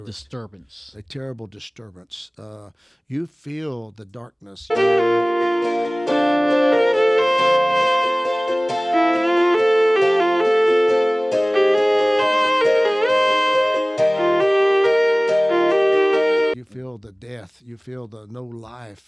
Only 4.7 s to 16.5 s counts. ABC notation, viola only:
X:1
M:3/4
L:1/8
Q:1/4=137
K:F
V:1 name="Viola"
G F3 z2 | D3 B A c- | c4- c z | z E F2 A2 |
G F A3 z | z G _A2 c2 | B _A c3 z | z F G2 B2 |
z F G2 B2 |]